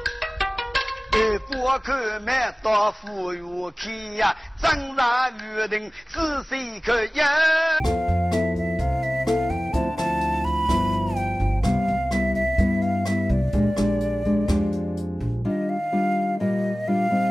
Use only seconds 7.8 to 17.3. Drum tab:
HH |xxxxxxxx|xxxxxxxx|xxxxxxxx|xxxxxxxx|
SD |r-r---r-|-r--r---|r-r---r-|-r--r---|
BD |o--oo--o|o--oo--o|o--oo--o|o--oo--o|

HH |--------|
SD |--------|
BD |--------|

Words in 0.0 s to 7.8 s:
我可没到富裕去呀，正常约定仔细可呀，